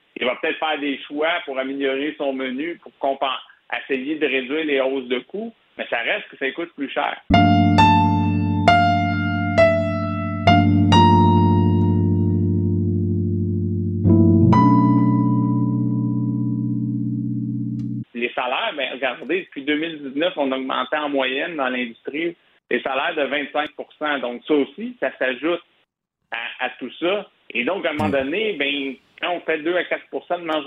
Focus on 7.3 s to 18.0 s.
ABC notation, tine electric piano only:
X:1
M:4/4
L:1/8
Q:"Swing 16ths" 1/4=67
K:Glyd
V:1 name="Tine electric piano"
[G,,=F,A,_B,D]3 z4 [G,,F,A,B,D] | [G,,=F,A,_B,=F]3 z4 [G,,F,A,B,E] | [B,,F,A,CD]8 |]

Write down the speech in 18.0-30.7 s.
Les salaires, ben, regardez, depuis 2019, on a augmenté en moyenne dans l'industrie les salaires de 25% Donc, ça aussi, ça s'ajoute à, à tout ça. Et donc, à un moment donné, ben, quand on fait 2 à 4% de marge